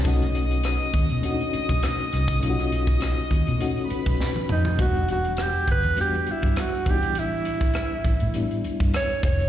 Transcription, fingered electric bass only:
X:1
M:4/4
L:1/16
Q:"Swing 16ths" 1/4=101
K:Bm
V:1 name="Fingered electric bass" clef=bass
B,,,4- B,,, z ^D,, B,, z3 B,,, z2 =C,,2 | B,,,4- B,,, z ^D,, B,, z3 B,,, z2 =F,,2 | E,,,4- E,,, z G,,, E,, z3 G,, z2 A,,,2- | A,,,4- A,,, z A,,, A,, z3 G,, z2 =F,,,2 |]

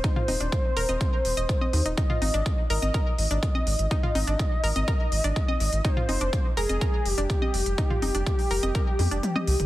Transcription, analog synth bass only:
X:1
M:4/4
L:1/16
Q:1/4=124
K:Ablyd
V:1 name="Analog synth bass" clef=bass
z2 E,,, E,,, z2 E,,, E,,, z2 E,,, E,,, z2 E,, E,,, | z2 A,,, A,,, z2 A,,, A,,, z2 A,,, A,,, z2 A,,, A,,, | z2 A,,, A,,, z2 A,,, A,,, z2 A,,, A,,, z2 A,,, A,,, | z2 F,,, F,,, z2 F,,, F,,, z2 F,,, F,,, z2 F,,, F,,, |
z2 F,,, F,,, z2 F,,, F,,, z2 F,, F,,, z2 C,, F,,, |]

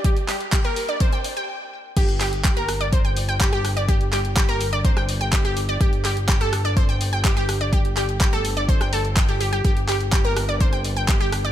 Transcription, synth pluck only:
X:1
M:4/4
L:1/16
Q:1/4=125
K:Gm
V:1 name="Synth pluck"
G z G z G B z d c g z g z4 | [Gg] z [Gg] z [Gg] [Bb] z [dd'] [cc'] [gg'] z [gg'] [Gg] [Gg] z [dd'] | [Gg] z [Gg] z [Gg] [Bb] z [dd'] [cc'] [gg'] z [gg'] [Gg] [Gg] z [dd'] | [Gg] z [Gg] z [Gg] [Aa] z [dd'] [cc'] [gg'] z [gg'] [Gg] [Gg] z [dd'] |
[Gg] z [Gg] z [Gg] [Aa] z [dd'] [cc'] [gg'] [Aa] z [gg'] [Gg] [Gg] [Gg] | [Gg] z [Gg] z [Gg] [Bb] z [dd'] [cc'] [gg'] z [gg'] [Gg] [Gg] z [dd'] |]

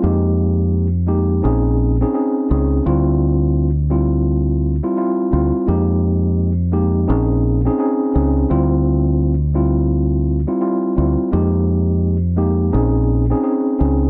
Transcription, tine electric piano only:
X:1
M:4/4
L:1/16
Q:"Swing 16ths" 1/4=85
K:F
V:1 name="Tine electric piano"
[_A,B,_EG]4- [A,B,EG] z [A,B,EG]2 [C_DE_A]3 [CDEA] [CDEA]2 [CDEA]2 | [G,CEF]4- [G,CEF] z [G,CEF]4- [G,CEF] [G,CEF] [G,CEF]2 [G,CEF]2 | [_A,B,_EG]4- [A,B,EG] z [A,B,EG]2 [C_DE_A]3 [CDEA] [CDEA]2 [CDEA]2 | [G,CEF]4- [G,CEF] z [G,CEF]4- [G,CEF] [G,CEF] [G,CEF]2 [G,CEF]2 |
[_A,B,_EG]4- [A,B,EG] z [A,B,EG]2 [C_DE_A]3 [CDEA] [CDEA]2 [CDEA]2 |]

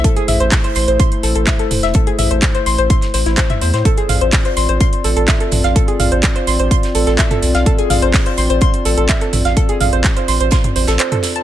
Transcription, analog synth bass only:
X:1
M:4/4
L:1/16
Q:1/4=126
K:Ddor
V:1 name="Analog synth bass" clef=bass
z2 A,,, A,,, z2 A,,, A,,, z2 A,,, A,,, z2 E,,, E,,, | z2 A,,, A,,, z2 A,,, A,,, z2 A,,, A,,, z2 E,, A,, | z2 A,,, A,,, z2 A,,, A,,, z2 A,,, A,,, z2 A,,, A,,, | z2 A,,, A,,, z2 A,,, A,,, z2 A,,, A,,, z2 B,,, B,,, |
z2 A,,, A,,, z2 A,,, A,,, z2 A,,, A,,, z2 A,,, A,,, | z2 A,,, A,,, z2 A,,, A,,, z2 A,,, A,,, z4 |]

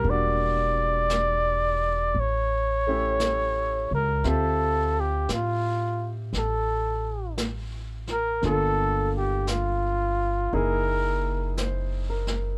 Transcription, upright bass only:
X:1
M:4/4
L:1/8
Q:"Swing" 1/4=57
K:Dm
V:1 name="Upright bass" clef=bass
E,,,4 A,,,3 ^C,, | D,,2 A,,2 A,,,4 | G,,,4 _G,,,4 |]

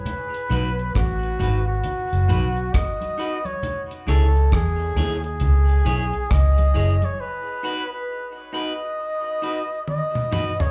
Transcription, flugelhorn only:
X:1
M:4/4
L:1/16
Q:"Swing 16ths" 1/4=67
K:Bmix
V:1 name="Flugelhorn"
B4 F3 F4- F d3 c- | c z A2 G3 G4- G d3 c | B3 B2 z d6 d3 c |]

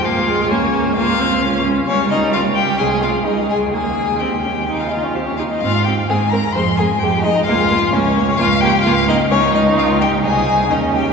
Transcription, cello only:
X:1
M:4/4
L:1/8
Q:1/4=130
K:Ab
V:1 name="Cello" clef=bass
D,,8 | D,,4 C,,2 D,,2 | E,,6- E,, z | A,,2 A,,2 F,,2 F,,2 |
D,,2 D,,2 D,,2 D,,2 | D,,4 C,,2 E,,2 |]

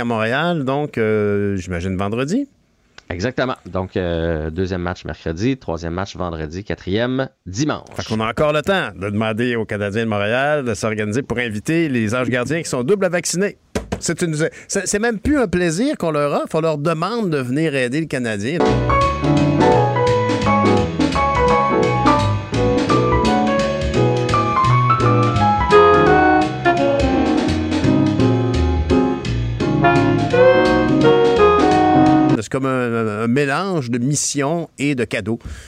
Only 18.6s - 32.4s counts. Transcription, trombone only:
X:1
M:3/4
L:1/8
Q:"Swing" 1/4=170
K:Bdor
V:1 name="Trombone" clef=bass
z6 | z6 | z6 | z6 |
z6 | z6 | z4 ^E,2 | [K:Ebdor] E,2 z D, B,, G,,- |
G,, z4 z | z6 | z3 D,2 z | G,3 z G,2 |
F, E,4 z |]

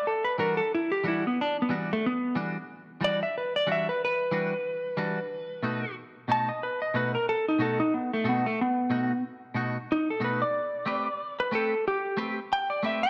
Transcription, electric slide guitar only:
X:1
M:4/4
L:1/16
Q:"Swing 16ths" 1/4=92
K:Em
V:1 name="Electric slide guitar"
A B ^A =A E G E B, D B, z A, B,2 z2 | z2 d e B d e B B8- | B4 z2 a ^d B d B ^A =A ^D A D | B, A, B, A, B,4 z4 ^D A B =d- |
d4- d B A2 G2 z2 g d e g |]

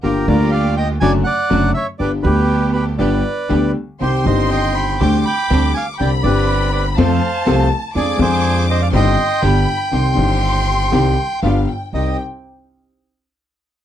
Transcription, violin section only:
X:1
M:4/4
L:1/8
Q:1/4=122
K:Cm
V:1 name="Violin section"
z8 | z8 | c'4 d'4 | =b4 =a4 |
d'4 c'2 =b2 | c'6 f g | g z6 z |]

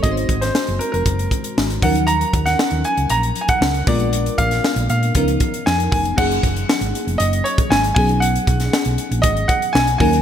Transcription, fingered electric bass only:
X:1
M:4/4
L:1/16
Q:1/4=117
K:Ebdor
V:1 name="Fingered electric bass" clef=bass
A,,,2 A,,,2 z G,,, z F,,, G,,,2 z2 A,,,2 E,,2- | E,,2 E,,2 z E,, z D,, B,,,2 z2 D,,2 B,,,2- | B,,,2 B,,,2 z B,,, B,,2 D,,2 z2 F,,2 F,,,2 | [K:Cblyd] G,,,2 G,,,2 z A,,, z F,,, G,,,2 z2 A,,,2 =B,,,2- |
=B,,,2 B,,,2 z B,,, z _B,,, ^G,,,2 z2 =B,,,2 E,,2 |]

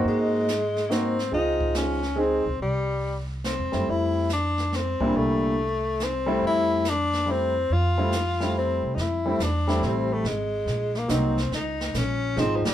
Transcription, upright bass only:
X:1
M:3/4
L:1/8
Q:"Swing" 1/4=141
K:F
V:1 name="Upright bass" clef=bass
_A,,6 | _D,,4- D,, D,, | C,,4- (3C,, E,, _G,, | F,,4- F,, z |
C,,6 | F,,6 | F,,4- F,, C, | F,,2 E,,2 A,,,2 |
_A,,,2 B,,,2 C,,2 | _D,,2 B,,,2 _A,,, z |]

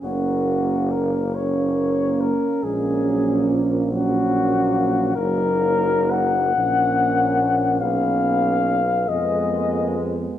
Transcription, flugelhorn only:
X:1
M:6/8
L:1/8
Q:3/8=47
K:F#
V:1 name="Flugelhorn"
F2 A c2 A | G2 z F3 | [K:Ebm] B2 g4 | f3 e2 z |]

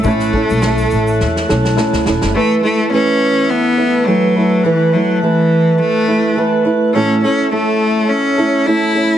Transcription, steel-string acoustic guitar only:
X:1
M:4/4
L:1/8
Q:"Swing 16ths" 1/4=104
K:Emix
V:1 name="Steel-string acoustic guitar"
[A,,E,A,CEA] [A,CEA] [A,CEA]3 [A,CEA] [A,CEA] [A,CEA] | [E,A,EB] [A,EB] [E,A,EB]3 [A,EB] [E,A,EB] [A,EB] | [E,A,EB] [A,EB] [E,A,EB]3 [A,EB] [E,A,EB] [A,EB] | [A,,E,A,CEA] [A,CEA] [A,CEA]3 [A,CEA] [A,CEA] [A,CEA] |]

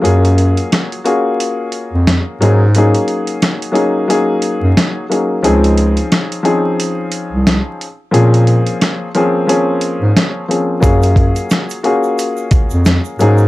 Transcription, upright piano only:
X:1
M:4/4
L:1/8
Q:"Swing 16ths" 1/4=89
K:Gblyd
V:1 name="Upright piano"
[G,B,DFA]3 [B,DFGA]4 [G,B,DEA] | [G,B,DEA]3 [G,B,DEA] [G,B,DEA]3 [G,B,DEA] | [F,CDEA]3 [F,CDEA]4 z | [F,B,CDA]3 [F,B,CDA] [F,B,CDA]3 [F,B,CDA] |
[G,B,DFA]3 [B,DFGA]4 [G,B,DEA] |]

